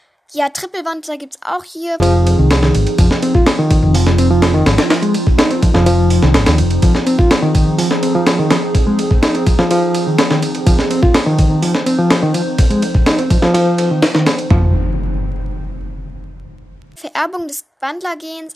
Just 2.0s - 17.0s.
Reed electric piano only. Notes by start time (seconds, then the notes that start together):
2.02 F3
2.38 D#3
2.62 D#3
2.98 F3
3.23 C4
3.35 F4
3.59 D#3
3.95 F3
4.18 C4
4.30 F3
4.54 D#3
4.66 F3
5.02 G#3
5.38 D#4
5.50 C4
5.62 F3
5.74 F3
5.86 F3
6.23 D#3
6.47 D#3
6.83 F3
7.06 C4
7.18 F4
7.42 D#3
7.78 F3
8.03 C4
8.15 F3
8.39 D#3
8.51 F3
8.87 G#3
9.22 D#4
9.35 C4
9.46 F3
9.59 F3
9.71 F3
10.07 D#3
10.30 D#3
10.66 F3
10.90 C4
11.02 F4
11.26 D#3
11.62 F3
11.86 C4
11.98 F3
12.22 D#3
12.34 F3
12.70 G#3
13.06 D#4
13.18 C4
13.30 F3
13.42 F3
13.54 F3
13.91 D#3
14.15 D#3
14.51 F3